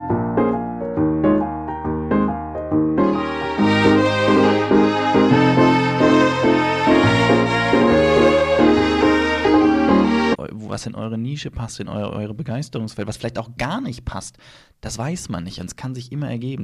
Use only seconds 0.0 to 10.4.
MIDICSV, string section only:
0, 0, Header, 1, 2, 480
1, 0, Start_track
1, 0, Key_signature, -4, "major"
1, 0, Tempo, 432588
1, 114, Time_signature, 4, 2, 24, 8
1, 11492, End_track
2, 0, Start_track
2, 0, Title_t, "String section"
2, 0, Program_c, 0, 48
2, 3308, Note_on_c, 0, 68, 67
2, 3481, Note_off_c, 0, 68, 0
2, 3488, Note_on_c, 0, 70, 78
2, 3490, Note_on_c, 0, 61, 59
2, 3494, Note_on_c, 0, 67, 58
2, 3939, Note_off_c, 0, 61, 0
2, 3941, Note_off_c, 0, 67, 0
2, 3962, Note_off_c, 0, 70, 0
2, 3975, Note_on_c, 0, 70, 113
2, 3981, Note_on_c, 0, 63, 77
2, 3984, Note_on_c, 0, 67, 85
2, 4421, Note_off_c, 0, 70, 0
2, 4454, Note_off_c, 0, 63, 0
2, 4457, Note_off_c, 0, 67, 0
2, 4460, Note_on_c, 0, 72, 105
2, 4467, Note_on_c, 0, 63, 75
2, 4470, Note_on_c, 0, 67, 77
2, 4937, Note_off_c, 0, 63, 0
2, 4937, Note_off_c, 0, 72, 0
2, 4939, Note_on_c, 0, 68, 94
2, 4950, Note_on_c, 0, 60, 68
2, 4950, Note_on_c, 0, 63, 70
2, 5221, Note_off_c, 0, 68, 0
2, 5227, Note_off_c, 0, 60, 0
2, 5228, Note_off_c, 0, 63, 0
2, 5234, Note_on_c, 0, 68, 95
2, 5241, Note_on_c, 0, 60, 71
2, 5242, Note_on_c, 0, 63, 74
2, 5377, Note_off_c, 0, 67, 0
2, 5850, Note_off_c, 0, 68, 0
2, 5854, Note_off_c, 0, 60, 0
2, 5854, Note_off_c, 0, 63, 0
2, 5888, Note_on_c, 0, 69, 105
2, 5890, Note_on_c, 0, 60, 82
2, 5891, Note_on_c, 0, 63, 73
2, 6171, Note_off_c, 0, 69, 0
2, 6176, Note_off_c, 0, 63, 0
2, 6179, Note_off_c, 0, 60, 0
2, 6184, Note_on_c, 0, 69, 107
2, 6190, Note_on_c, 0, 63, 73
2, 6193, Note_on_c, 0, 60, 75
2, 6629, Note_off_c, 0, 69, 0
2, 6662, Note_off_c, 0, 63, 0
2, 6668, Note_on_c, 0, 72, 116
2, 6673, Note_on_c, 0, 69, 83
2, 6676, Note_on_c, 0, 63, 81
2, 7101, Note_off_c, 0, 60, 0
2, 7129, Note_off_c, 0, 69, 0
2, 7137, Note_off_c, 0, 63, 0
2, 7143, Note_on_c, 0, 69, 107
2, 7144, Note_off_c, 0, 72, 0
2, 7150, Note_on_c, 0, 63, 84
2, 7151, Note_on_c, 0, 60, 75
2, 7616, Note_on_c, 0, 70, 127
2, 7621, Note_off_c, 0, 69, 0
2, 7621, Note_on_c, 0, 61, 100
2, 7626, Note_on_c, 0, 65, 87
2, 7765, Note_off_c, 0, 60, 0
2, 7765, Note_off_c, 0, 63, 0
2, 8274, Note_off_c, 0, 70, 0
2, 8279, Note_off_c, 0, 61, 0
2, 8282, Note_off_c, 0, 65, 0
2, 8287, Note_on_c, 0, 70, 105
2, 8293, Note_on_c, 0, 61, 78
2, 8295, Note_on_c, 0, 65, 82
2, 8730, Note_off_c, 0, 70, 0
2, 8733, Note_off_c, 0, 61, 0
2, 8734, Note_off_c, 0, 65, 0
2, 8757, Note_on_c, 0, 73, 116
2, 8761, Note_on_c, 0, 65, 82
2, 8763, Note_on_c, 0, 68, 94
2, 9524, Note_off_c, 0, 68, 0
2, 9531, Note_off_c, 0, 73, 0
2, 9537, Note_on_c, 0, 68, 117
2, 9541, Note_on_c, 0, 60, 80
2, 9541, Note_on_c, 0, 63, 81
2, 9674, Note_off_c, 0, 65, 0
2, 10002, Note_off_c, 0, 63, 0
2, 10014, Note_off_c, 0, 68, 0
2, 10016, Note_on_c, 0, 63, 80
2, 10016, Note_on_c, 0, 70, 109
2, 10450, Note_off_c, 0, 60, 0
2, 10490, Note_on_c, 0, 68, 92
2, 10492, Note_off_c, 0, 70, 0
2, 10633, Note_off_c, 0, 63, 0
2, 10675, Note_off_c, 0, 68, 0
2, 10680, Note_on_c, 0, 67, 88
2, 10683, Note_on_c, 0, 58, 69
2, 10684, Note_on_c, 0, 61, 69
2, 10962, Note_on_c, 0, 68, 86
2, 10971, Note_off_c, 0, 67, 0
2, 11149, Note_off_c, 0, 61, 0
2, 11151, Note_off_c, 0, 68, 0
2, 11155, Note_on_c, 0, 70, 96
2, 11160, Note_on_c, 0, 67, 78
2, 11162, Note_on_c, 0, 61, 74
2, 11492, Note_off_c, 0, 58, 0
2, 11492, Note_off_c, 0, 61, 0
2, 11492, Note_off_c, 0, 67, 0
2, 11492, Note_off_c, 0, 70, 0
2, 11492, End_track
0, 0, End_of_file